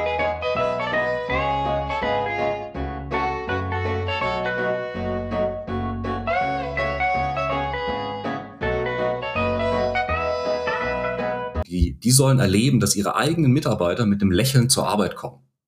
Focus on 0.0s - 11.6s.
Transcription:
Already playing: E2
0.05 G#4 B4
0.19 E3 G#3 B3 D#4 G#4 C#5
0.42 B4 D#5
0.55 B1 E3 G#3 B3 D#4 G#4 B4 E5
0.80 A4 C#5
0.87 A4 D5
0.92 E3 G#3 B3 D#4 G#4 B4 D#5
1.28 C#2 C#3 G#3 B3 F4 G#4 C#5
1.64 C#3 G#3 B3 F4 G#4
1.89 A4 C#5
2.01 G#1 C#3 G#3 B3 F4 G#4 B4
2.26 F4 G#4
2.38 C#3 G#3 B3 F4 G#4
2.74 C#2 C#3 E3 A3 C#4 F#4
3.11 C#3 E3 A3 C#4 F#4 A4
3.47 F#2 C#3 E3 A3 C#4 F#4 B4
3.72 F#4 A4
3.84 C#3 E3 A3 C#4 F#4
4.08 A4 C#5
4.20 B1 B2 F#3 A3 D#4 F#4 A4 C#5
4.44 F#4 B4
4.57 B2 F#3 A3 D#4 F#4
4.94 F#1 B2 F#3 A3 D#4 F#4
5.31 B2 F#3 A3 D#4 F#4
5.67 F#1 C#3 E3 A3 C#4 F#4
6.04 C#3 E3 A3 C#4 F#4
6.27 C#5 F#5
6.40 C#2 C#3 E3 A3 C#4 F#4
6.77 C#3 E3 A3 C#4 F#4 C#5 E5
6.99 C#5 F#5
7.14 C#2 C#3 E3 B3 C#4 G#4
7.36 C#5 E5
7.50 C#3 E3 B3 C#4 G#4 C#5
7.74 G#4 B4
7.87 G#1 C#3 E3 B3 C#4 G#4
8.24 C#3 E3 B3 C#4 G#4
8.61 B1 B2 F#3 A3 D#4 F#4 A4
8.86 F#4 B4
8.98 B2 F#3 A3 D#4 F#4
9.21 A4 C#5
9.35 F#1 B2 F#3 A3 D#4 F#4 B4 D#5
9.58 B4 E5
9.72 B2 F#3 A3 D#4 F#4
9.95 D#5 F#5
10.08 E2 E3 G#3 B3 D#4 G#4 B4 E5
10.44 E3 G#3 B3 D#4 G#4
10.67 B4 E5
10.81 B1 E3 G#3 B3 D#4 G#4 B4 E5
11.04 B4 E5
11.18 E3 G#3 B3 D#4 G#4 B4
11.55 E2 E3 G#3 B3 D#4 G#4

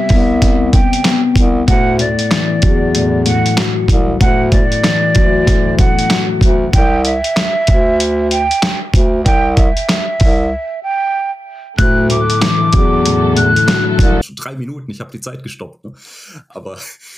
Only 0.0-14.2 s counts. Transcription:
Already playing: C3 G3 B3 E5
0.09 C2 B3, kick, open hi-hat
0.42 C3, kick, snare, closed hi-hat
0.72 C3 G5, kick, closed hi-hat
0.93 closed hi-hat
1.05 B3, snare, clap, closed hi-hat
1.36 C2, kick, closed hi-hat
1.68 D2 A2 F#5, kick, closed hi-hat
1.99 A2 D5, closed hi-hat
2.19 closed hi-hat
2.31 E3, snare, clap, closed hi-hat
2.62 E2 F#3, kick, closed hi-hat
2.95 A2, closed hi-hat
3.25 A2 F#5, closed hi-hat
3.46 closed hi-hat
3.57 F#3, snare, clap, closed hi-hat
3.88 C2, kick, closed hi-hat
4.21 D2 A2 F#5, kick, closed hi-hat
4.52 A2 D5, kick, closed hi-hat
4.72 closed hi-hat
4.84 E3, snare, clap, closed hi-hat
5.15 D2 F#3, kick, closed hi-hat
5.46 A2, kick, snare, closed hi-hat
5.78 A2 F#5, kick, closed hi-hat
5.99 closed hi-hat
6.10 F#3, snare, clap, closed hi-hat
6.41 D2, kick, closed hi-hat
6.73 C2 G5, kick, closed hi-hat
7.05 E5, closed hi-hat
7.24 closed hi-hat
7.37 snare, clap, closed hi-hat
7.67 D2, kick, closed hi-hat
8.00 closed hi-hat
8.31 G5, closed hi-hat
8.51 closed hi-hat
8.63 snare, clap, closed hi-hat
8.94 D2, kick, closed hi-hat
9.26 C2 G5, kick, closed hi-hat
9.57 E5, kick, closed hi-hat
9.77 closed hi-hat
9.89 snare, clap, closed hi-hat
10.20 C2, kick, open hi-hat
10.83 G5
11.78 D2 A2 D3 F#3 A3 E4 A4 F#6, kick, closed hi-hat
12.09 A2 D6, closed hi-hat
12.30 closed hi-hat
12.41 E3, snare, clap, closed hi-hat
12.73 E2 F#3, kick, closed hi-hat
13.06 A2, closed hi-hat
13.36 A2 F#6, closed hi-hat
13.56 closed hi-hat
13.68 F#3, snare, clap, closed hi-hat
13.99 C2, kick, closed hi-hat

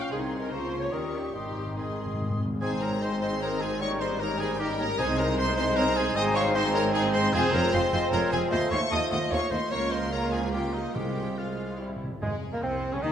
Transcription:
Already playing: C#6
0.00 F5
0.10 C2 C3 D#3 C4 D#4 G#4 G#5 C6
0.40 A#4
0.51 C#2 C#3 F3 A#3 F4 C5 A#5 C#6
0.72 C6
0.81 C#5
0.91 D#2 D#3 G3 C#4 G4 A#4 C#6 D#6
1.13 G4
1.34 G#1 G#2 D#3 C4 D#4 G4 C6 D#6
1.43 G#2
1.50 G#2
1.58 G#2
1.66 G#2
1.74 G#2 D#3 G#4 C6 D#6
1.78 G#2 G#4
1.89 G#2
1.97 G#2
2.06 G#2
2.13 G#2
2.21 G#2
2.30 G#2
2.37 G#2
2.45 G#2
2.53 G#2
2.61 G#1 G#2 G#3 C4 D#4 G#4 C5 G#5
2.72 C4 G#4
2.82 G#3 D#4 A#4 C#5 A#5
2.92 C4 G#4
3.02 G#3 D#4 C5 D#5 C6
3.12 C4 G#4
3.21 G#3 D#4 C5 D#5 C6
3.33 C4 G#4
3.41 G#3 D#4 A#4 C#5 A#5
3.52 C4 G#4
3.61 G#3 D#4 G#4 C5 G#5
3.72 C4 G#4
3.80 G3 A#3 D#4 A#4 C#5 G5 C#6
3.92 G3 C#4
4.01 A#3 D#4 C5 D#5 C6
4.11 G3 C#4
4.20 G3 A#3 D#4 A#4 C#5 A#5
4.30 G3 C#4
4.40 A#3 D#4 G#4 C5 G#5
4.50 G3 C#4
4.59 G3 A#3 D#4 G4 A#4 G5
4.69 G3 C#4
4.79 A#3 D#4 A#4 C#5 A#5
4.89 G3 C#4
4.98 C2 C3 G#3 C4 D#4 G#4 C5 G#5
5.09 G#3 C4
5.18 C4 D#4 A#4 C#5 A#5
5.29 G#3 C4
5.37 G#3 C4 D#4 C5 D#5 C6
5.48 G#3 C4
5.57 C4 D#4 C5 D#5 C6
5.68 G#3 C4
5.76 C4 D#4 A#4 C#5 A#5
5.87 G#3 C4
5.95 C4 D#4 G#4 C5 G#5
6.06 G#3 C4
6.15 G#1 G#2 G#3 C4 D#4 C5 D#5 G#5 D#6
6.26 C4 G#4
6.35 G#3 D#4 C#5 F5 C#6
6.46 C4 G#4
6.54 G#3 D#4 C5 D#5 C6
6.66 C4 G#4
6.74 G#3 D#4 A#4 C#5 A#5
6.86 C4 G#4
6.93 G#3 D#4 G#4 C5 G#5
7.05 C4 G#4
7.13 G#3 D#4 C5 D#5 C6
7.25 C4 G#4
7.33 F1 F2 G#3 C4 F4 G#4 C5 G#5
7.54 F1 F2 C4 F4 A#4 C#5 A#5
7.73 F1 F2 G#3 C4 F4 C5 F5 C6
7.93 F1 F2 C4 F4 C5 D#5 C6
8.12 F1 F2 C4 F4 A#4 C#5 A#5
8.31 F1 F2 C4 F4 G#4 C5 G#5
8.50 D#2 A3 F4 C5 D#5 C6
8.71 D#2 A3 F4 C#5 F5 C#6
8.91 D#2 A3 F4 C5 D#5 A5 D#6
9.11 D#2 A3 F4 D#5 F#5 D#6
9.31 D#2 A3 F4 C#5 F5 C#6
9.50 D#2 A3 F4 C5 D#5 C6
9.70 C#2 A#3 F4 A#4 C#5 F5 C#6
9.91 C5 D#5 C6
10.11 A#3 F4 A#4 C#5 A#5
10.32 G#4 C5 G#5
10.53 A#3 F4 G4 A#4 G5
10.74 D#4 G4 D#5
10.95 C2 C3 G#3 F4 G4 A#4 C5 G5
11.38 G#3 F4 G#4 C5 F5
11.80 C3 G3 E4 C5
11.89 C3
11.96 C3
12.04 C3
12.12 C3
12.22 G#1 F2 G#2 G#3 G#4
12.53 A#2 A#3 A#4
12.62 C2 C3 C4 C5
12.93 C#3 C#4 C#5
13.03 D#2 D#3 D#4 D#5

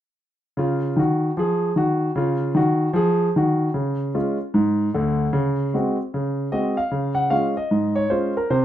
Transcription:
0.57 C#3 F4
0.96 D#3 F#4
1.37 F3 G#4
1.76 D#3 F#4
2.16 C#3 F4
2.55 D#3 F#4
2.93 F3 G#4
3.36 D#3 F#4
3.74 C#3
4.14 G#3 C#4 F4
4.54 G#2
4.94 D2 D3
5.33 C#3
5.74 G#3 C4 F#4
6.14 C#3
6.52 G#3 C4 F#4 D#5
6.77 F5
6.91 C#3
7.15 F#5
7.30 G#3 C#4 F4 F5
7.57 D#5
7.71 G#2
7.96 C#5
8.10 G#3 C#4 F4 C5
8.37 A#4
8.50 C3 C5

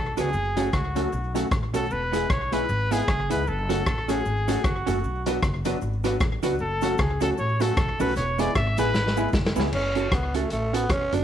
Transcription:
Already playing: B1 A4
0.17 C#2 F#3 B3 D4 F#4 G#4 B4, closed hi-hat, cabasa
0.33 F#1, cabasa
0.56 F#3 A3 C#4 F#4 A4, closed hi-hat, cabasa
0.73 C#2 F#4, kick, cross-stick, cabasa
0.95 F#3 A3 C#4 F#4 A4, closed hi-hat, cabasa
1.12 B1 C#4 F#4, muted hollow-body jazz guitar stroke, cabasa
1.34 F#3 A3 C#4 F#4 A4, closed hi-hat, cabasa
1.51 A1, kick, cross-stick, cabasa
1.74 B1 F#3 A3 C#4 F#4 A4, closed hi-hat, cabasa
1.90 E1 B4, cabasa
2.12 G#3 B3 E4 G#4, closed hi-hat, cabasa
2.30 B1 C#5, kick, cross-stick, cabasa
2.52 G#3 B3 E4 G#4 B4, closed hi-hat, cabasa
2.69 G#1 E4 G#4, muted hollow-body jazz guitar stroke, cabasa
2.91 G#3 B3 E4 G#4, closed hi-hat, cabasa
3.08 F#1, kick, cross-stick, cabasa
3.30 C#2 G#3 B3 E4 G#4 B4, closed hi-hat, cabasa
3.47 F#1 A4, cabasa
3.69 F#3 A3 C#4 F#4 A4, closed hi-hat, cabasa
3.86 A1, kick, cross-stick, cabasa
4.08 F#3 A3 C#4 F#4 G#4 A4, closed hi-hat, cabasa
4.25 G#1 C#4 F#4, muted hollow-body jazz guitar stroke, cabasa
4.48 F#3 A3 C#4 F#4 A4, closed hi-hat, cabasa
4.64 F#1 F#4, kick, cross-stick, cabasa
4.86 F#1 F#3 A3 C#4 F#4 A4, closed hi-hat, cabasa
5.04 B1, cabasa
5.26 F#3 B3 D4 F#4 B4, closed hi-hat, cabasa
5.42 F#1, kick, cross-stick, cabasa
5.65 F#3 B3 D4 F#4 B4, closed hi-hat, cabasa
5.81 G#1 D4 F#4, muted hollow-body jazz guitar stroke, cabasa
6.04 F#3 B3 D4 F#4 B4, closed hi-hat, cabasa
6.20 A1, kick, cross-stick, cabasa
6.43 C#2 F#3 B3 D4 F#4 B4, closed hi-hat, cabasa
6.59 F#1 A4, cabasa
6.81 F#3 A3 C#4 F#4 A4, closed hi-hat, cabasa
6.98 C#2 G#4, kick, cross-stick, cabasa
7.21 F#3 A3 C#4 F#4 A4, closed hi-hat, cabasa
7.38 A1 C#5, cabasa
7.60 F#3 A3 C#4 F#4 A4, closed hi-hat, cabasa
7.77 B1, kick, cross-stick, cabasa
7.99 B1 F#3 A3 C#4 F#4 A4 B4, open hi-hat, cabasa
8.16 E1 C#5, hi-hat pedal, cabasa
8.38 G#3 B3 E4 G#4 D5, closed hi-hat, cabasa
8.55 G#1 E5, kick, cross-stick, cabasa
8.78 A1 G#3 B3 E4 G#4 B4, closed hi-hat, cabasa
8.94 G#1 E4 G#4, snare, cabasa
9.07 snare
9.17 G#3 B3 E4 G#4, cabasa
9.33 F#1, kick, snare, cabasa
9.46 snare
9.56 C#2 G#3 B3 E4 G#4, snare, cabasa
9.72 F#1 C#4, crash
9.95 C#4 F#4 A4, closed hi-hat
10.12 C#2 B3, kick, cross-stick, closed hi-hat
10.34 A3 C#4 F#4 A4, closed hi-hat
10.50 A1 A3, closed hi-hat
10.73 B3 C#4 F#4 A4, closed hi-hat
10.90 E1 C#4, kick, cross-stick, closed hi-hat
11.12 F#1 C#4 D4 F#4 A4, closed hi-hat

